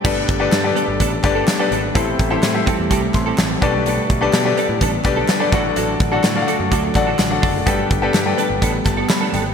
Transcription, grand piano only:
<<
  \new Staff \with { instrumentName = "Grand piano" } { \time 4/4 \key g \major \tempo 4 = 126 << { g''8 r2. r8 | r2 d'''8 c'''8 a''4 | r1 | r2 r8 a''8 fis''8 d''8 |
r2 r8 a''8 b''8 g''8 | } \\ { <d' g' a' b' d''>8 r16 <d' g' a' b' d''>8 <d' g' a' b' d''>4 r16 <d' g' a' b' d''>8 r16 <d' g' a' b' d''>8 r16 | <e' g' a' c'' e''>8 r16 <e' g' a' c'' e''>8 <e' g' a' c'' e''>4 r4 r16 <d' g' a' b' d''>8~ | <d' g' a' b' d''>8 r16 <d' g' a' b' d''>8 <d' g' a' b' d''>4 r16 <d' g' a' b' d''>8 r16 <d' g' a' b' d''>16 <d' fis' a' d'' fis''>8~ | <d' fis' a' d'' fis''>8 r16 <d' fis' a' d'' fis''>8 <d' fis' a' d'' f'' fis''>4 r16 <d' fis' a' d'' fis''>8 r16 <d' fis' a' d'' fis''>8 r16 |
<g' a' b' d'' g''>8 r16 <g' a' b' d'' g''>8 <g' a' b' d'' g''>4 r4. r16 | } >> }
  \new Staff \with { instrumentName = "Grand piano" } { \clef bass \time 4/4 \key g \major g,4. r2 r8 | a,4. r2 b,8~ | b,4 r2 r8 a,8~ | a,4 r2. |
g,4. r2 r8 | }
>>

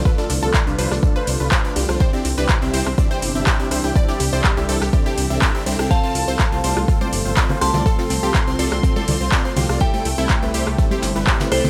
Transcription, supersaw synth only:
\new Staff \with { instrumentName = "Supersaw synth" } { \time 4/4 \key c \major \tempo 4 = 123 <d' f' a'>16 <d' f' a'>16 r16 <d' f' a'>8 <d' f' b'>16 <d' f' c''>16 r16 <d' f' a'>16 <d' f' c''>8 <d' f' b'>16 <d' f' c''>16 <d' f' b'>16 <d' f' g'>16 <d' f' c''>16 | <c' d' e' g' d''>16 <c' d' e' g' d''>16 r16 <c' d' e' g' d''>8 <c' d' e' g' e''>16 <c' d' e' g' g''>16 r16 <c' d' e' g' d''>16 <c' d' e' g' g''>8 <c' d' e' g' e''>16 <c' d' e' g' g''>16 <c' d' e' g' e''>16 <c' d' e' g' c''>16 <c' d' e' g' g''>16 | <c' d' e' g' d''>16 <c' d' e' g' d''>16 r16 <c' d' e' g' d''>8 <c' d' e' g' e''>16 <c' d' e' g' g''>16 r16 <c' d' e' g' d''>16 <c' d' e' g' g''>8 <c' d' e' g' e''>16 <c' d' e' g' g''>16 <c' d' e' g' e''>16 <c' d' e' g' c''>16 <c' d' e' g' g''>16 | <c' f' a'>16 <c' f' a'>16 r16 <c' f' a'>8 <c' f' c''>16 <c' f' d''>16 r16 <c' f' a'>16 <c' f' d''>8 <c' f' c''>16 <c' f' d''>16 <c' f' c''>16 <c' f' g'>16 <c' f' d''>16 |
<c' f' a'>16 <c' f' a'>16 r16 <c' f' a'>8 <c' f' c''>16 <c' f' d''>16 r16 <c' f' a'>16 <c' f' d''>8 <c' f' c''>16 <c' f' d''>16 <c' f' c''>16 <c' f' g'>16 <c' f' d''>16 | <g a c' e' a'>16 <g a c' e' a'>16 r16 <g a c' e' a'>8 <g a c' e' b'>16 <g a c' e' c''>16 r16 <g a c' e' a'>16 <g a c' e' c''>8 <g a c' e' b'>16 <g a c' e' c''>16 <g a c' e' b'>16 <g a c' e' g'>16 <g a c' e' c''>16 | }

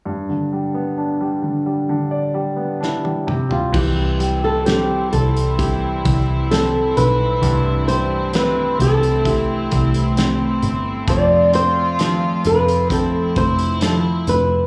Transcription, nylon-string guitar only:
\new Staff \with { instrumentName = "Nylon-string guitar" } { \time 4/4 \key c \major \tempo 4 = 66 r2. e'8. f'16 | g'8. a'16 g'8 a'8 g'4 a'8 b'8~ | b'8 c''8 b'8 a'8 g'4. r8 | d''8 c''4 b'8 a'8 c''8 a'8 b'8 | }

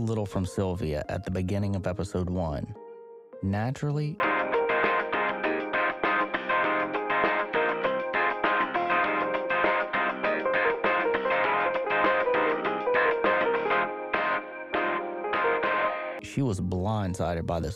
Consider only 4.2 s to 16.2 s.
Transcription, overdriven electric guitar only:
\new Staff \with { instrumentName = "Overdriven electric guitar" } { \time 4/4 \key f \minor \tempo 4 = 100 <aes ees' f' c''>16 r8 <aes ees' f' c''>16 <aes ees' f' c''>16 r16 <aes ees' f' c''>16 r8. <aes ees' f' c''>16 r16 <aes ees' f' c''>16 r8 <aes ees' f' c''>16 | <aes ees' f' c''>16 r8 <aes ees' f' c''>16 <aes ees' f' c''>16 r16 <aes ees' f' c''>16 r8. <aes ees' f' c''>16 r16 <aes ees' f' c''>16 r8 <aes ees' f' c''>16 | <aes ees' f' c''>16 r8 <aes ees' f' c''>16 <aes ees' f' c''>16 r16 <aes ees' f' c''>16 r8. <aes ees' f' c''>16 r16 <aes ees' f' c''>16 r8 <aes ees' f' c''>16 | <aes ees' f' c''>16 r8 <aes ees' f' c''>16 <aes ees' f' c''>16 r16 <aes ees' f' c''>16 r8. <aes ees' f' c''>16 r16 <aes ees' f' c''>16 r8 <aes ees' f' c''>16 |
r8 <aes ees' f' c''>8 r8 <aes ees' f' c''>8 r8 <aes ees' f' c''>8 <aes ees' f' c''>8 r8 | }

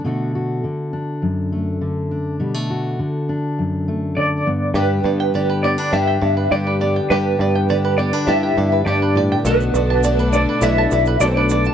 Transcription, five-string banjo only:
\new Staff \with { instrumentName = "Five-string banjo" } { \time 4/4 \key g \major \tempo 4 = 102 r1 | r1 | g'8 d''16 g''16 d''16 b'16 g'16 b'16 d''16 g''16 d''16 b'16 g'16 b'16 d''16 g''16 | g'8 d''16 g''16 d''16 b'16 g'16 b'16 d''16 g''16 d''16 b'16 g'16 b'16 d''16 g''16 |
a'8 d''16 a''16 d''16 b'16 a'16 b'16 d''16 a''16 d''16 b'16 a'16 b'16 d''16 a''16 | }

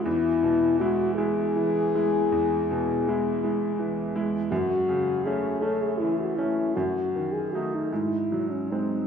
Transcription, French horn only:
\new Staff \with { instrumentName = "French horn" } { \time 12/8 \key e \major \tempo 4. = 53 e'4 fis'8 gis'1~ gis'16 r16 | fis'4 gis'8 a'16 gis'16 e'16 fis'16 e'8 fis'8. gis'16 fis'16 dis'16 e'8. cis'16 dis'8 | }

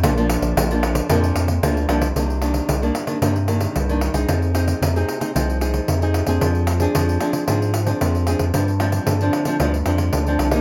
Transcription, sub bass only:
\new Staff \with { instrumentName = "Sub bass" } { \clef bass \time 4/4 \key bes \mixolydian \tempo 4 = 113 bes,,8. bes,,16 bes,,4 f,8 f,8 d,8 c,8 | \key c \minor c,4 c,8 r8 g,4 c,8. c,16 | f,4 f,8 r8 c,4 f,8. f,16 | f,4 f,8 r8 aes,4 f,8. f,16 |
g,4 g,8 r8 d,8 f,8 d,8 c,8 | }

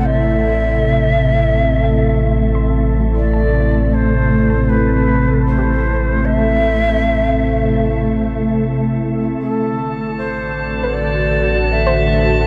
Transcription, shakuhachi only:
\new Staff \with { instrumentName = "Shakuhachi" } { \time 4/4 \key a \dorian \tempo 4 = 77 e''2.~ e''8 r8 | d''4 c''4 b'4 c''4 | e''2 r2 | a'4 c''4 d''4 e''4 | }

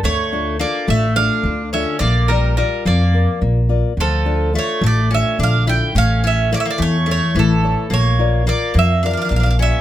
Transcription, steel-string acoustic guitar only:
\new Staff \with { instrumentName = "Steel-string acoustic guitar" } { \time 7/8 \tempo 4 = 107 d8 <d' f' a'>8 <d' f' a'>8 a8 <d' f' a'>8 d8 <d' f' a'>8 | bes8 <f' bes' d''>8 <f' bes' d''>8 f8 <f' bes' d''>8 bes8 <f' bes' d''>8 | d8 <d' f' a'>8 <d' f' a'>8 a8 <d' f' a'>8 d8 <d' f' a'>8 | a8 <e' a' cis''>8 <e' a' cis''>8 e8 <e' a' cis''>8 a8 <e' a' cis''>8 |
bes8 <f' bes' d''>8 <f' bes' d''>8 f8 <f' bes' d''>8 bes8 <f' bes' d''>8 | }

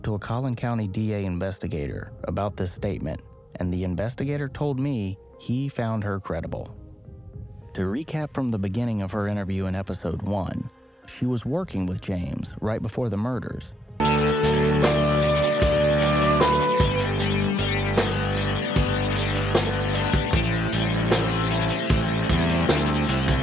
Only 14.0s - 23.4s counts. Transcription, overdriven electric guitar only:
\new Staff \with { instrumentName = "Overdriven electric guitar" } { \time 4/4 \key g \major \tempo 4 = 76 d8 fis8 a8 b8 a8 fis8 a8 g8 | g8 g8 b8 d'8 b8 g8 b8 d'8 | a,8 g8 c'8 e'8 c'8 g8 c'8 e'8 | }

